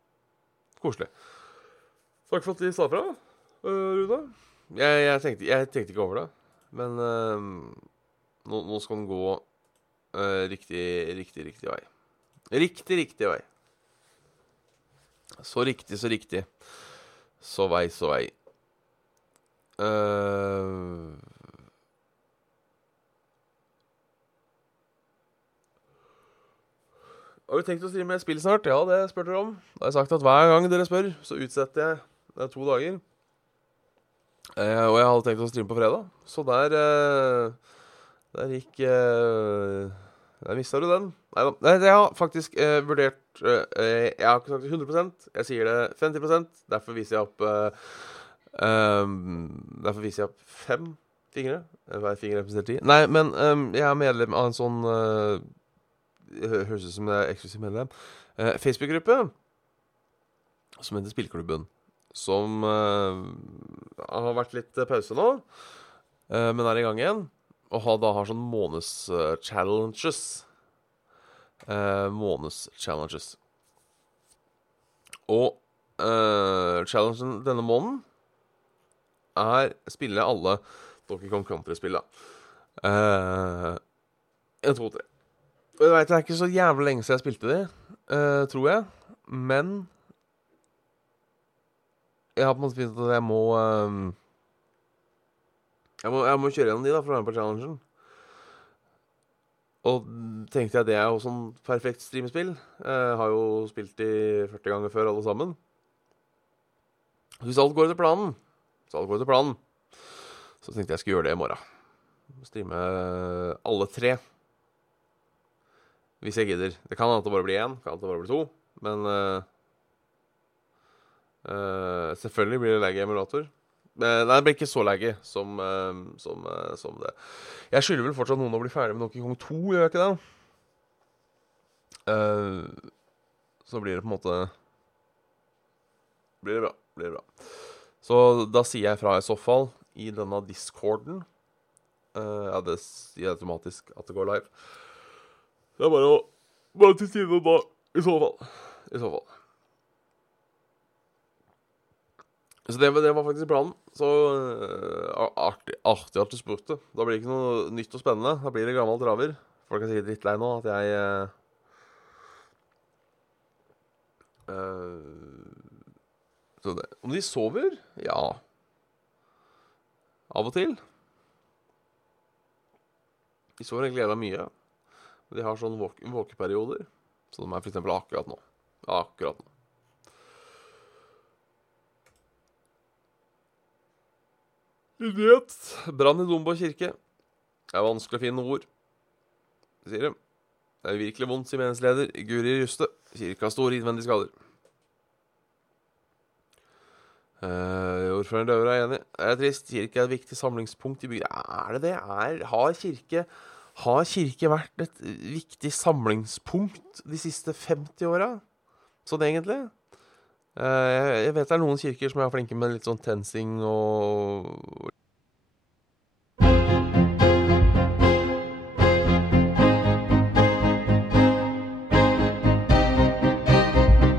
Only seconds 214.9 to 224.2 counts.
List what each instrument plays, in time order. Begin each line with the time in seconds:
216.42 double bass section F1, cello section F2, viola section C4 F4, violin section G#4 C5, taiko
216.68 double bass section F1, cello section F2, viola section C4 F4, violin section F4 G#4
216.95 double bass section F1, cello section F2, viola section C4 F4, violin section C4 F4
217.21 double bass section F1, cello section F2, viola section C4 F4, violin section G#4 C5
217.48 double bass section F1, cello section F2, viola section C4 F4, violin section F4 G#4
217.61 taiko
217.74 double bass section F1, cello section F2, viola section C4 F4, violin section C4 F4
218.01 double bass section F1, cello section F2, viola section C4 F4, violin section G#4 C5
218.79 double bass section F1, cello section F2, viola section C4 F4, violin section G#4 C5
219.05 double bass section F1, cello section F2, viola section C4 F4, violin section F4 G#4
219.32 double bass section F1, cello section F2, viola section C4 F4, violin section C4 F4
219.58 double bass section G#1, cello section G#2, viola section C4 D#4, violin section G#4 C5
219.84 double bass section G#1, cello section G#2, viola section C4 D#4, violin section D#4 G#4
220.10 double bass section G#1, cello section G#2, violin section C4 D#4, viola section C4 D#4
220.35 double bass section G#1, cello section G#2, viola section C4 D#4, violin section G#4 C5
220.61 double bass section G#1, cello section G#2, viola section C4 D#4, violin section D#4 G#4
220.87 double bass section G#1, cello section G#2, viola section C4 D#4, violin section C4 D#4
221.14 double bass section G#1, cello section G#2, viola section C4 D#4, violin section G#4 C5
221.92 double bass section G#1, cello section G#2, viola section C4 D#4, violin section G#4 C5
222.18 double bass section G#1, cello section G#2, viola section C4 D#4, violin section D#4 G#4
222.44 double bass section G#1, cello section G#2, violin section C4 D#4, viola section C4 D#4
222.70 double bass section C2, cello section C3, viola section C4 D#4, violin section G4 D#5, taiko
222.97 double bass section C2, cello section C3, viola section C4 D#4, violin section D#4 C5
223.22 double bass section C2, cello section C3, viola section C4 D#4, violin section C4 G4
223.48 double bass section C2, cello section C3, viola section C4 D#4, violin section G4 D#5
223.74 double bass section C2, cello section C3, viola section C4 D#4, violin section D#4 C5
223.88 taiko
224.00 double bass section C2, cello section C3, viola section C4 D#4, violin section C4 G4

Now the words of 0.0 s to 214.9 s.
Koselig. Takk for at de sa fra, uh, Rune. Jeg, jeg, tenkte, jeg, tenkte, ikke over det, men uh, nå, nå, skal den gå uh, riktig, riktig, riktig vei. Riktig, riktig vei. Så riktig, så riktig. Så vei, så vei. Uh, har du tenkt å streame spill snart? Ja, det spør dere om. Da har jeg sagt at hver gang dere spør, så utsetter jeg det er to dager. Eh, og jeg hadde tenkt å streame på fredag, så der eh, Der gikk eh, Der mista du den. Nei da. Jeg har faktisk eh, vurdert eh, Jeg har ikke sagt 100% jeg sier det 50 Derfor viser jeg opp um, Derfor viser jeg opp fem fingre. Hver finger representerer ti. Nei, men um, jeg er medlem av en sånn Høres ut som det er eksklusivt medlem. Uh, Facebook-gruppe som heter Spillklubben som uh, har vært litt pause nå, uh, men er i gang igjen. Og har, da har sånn måneds-challenges. Uh, måneds-challenges. Og challengen denne måneden er spille alle Donkey Kong Country-spilla. En, to, tre. Jeg vet det er ikke så jævlig lenge siden jeg spilte de, tror jeg. Men jeg har på en måte funnet at jeg må, um, jeg må Jeg må kjøre gjennom de da for å være med på challengen. Og tenkte jeg det er jo sånn perfekt streamespill. Jeg har jo spilt de 40 ganger før, alle sammen. Hvis alt går etter planen, så alt går etter planen, så tenkte jeg skulle gjøre det i morgen. Streame alle tre. Hvis jeg gidder. Det kan hende det bare blir én, kan hende det bare blir to. Men uh, Uh, selvfølgelig blir det laggy emulator. Nei, det blir ikke så laggy som, uh, som, som, det. Jeg skylder vel fortsatt noen å bli ferdig med Donkey Kong 2, gjør jeg ikke det? så blir det på en måte Blir det bra. Blir det bra. Så da sier jeg fra i så fall i denne discorden Ja, det sier automatisk at det går live. Det er bare å Bare til side da, i så fall. I så fall. Så det, det, var faktisk planen. Så uh, artig, artig, at du spurte. Da blir det ikke noe nytt og spennende. Da blir det gammel traver. Folk er sikkert drittlei nå at jeg uh, uh, så det. Om de sover? Ja. Av og til. De sover egentlig jævla mye. De har sånn våkeperioder. Så de er f.eks. akkurat nå. Akkurat nå. Idiot. Brann i Dombo kirke. Det er vanskelig å finne ord, sier de. Det er virkelig vondt, sier menighetsleder Guri Juste. Kirka har store innvendige skader. Uh, ordføreren Døver er enig. Det er trist. Kirke er et viktig samlingspunkt i bygda. Er det det? Er, har, kirke, har kirke vært et viktig samlingspunkt de siste 50 åra? Sånn egentlig? Eh, jeg vet det er noen kirker som er flinke med litt sånn tensing og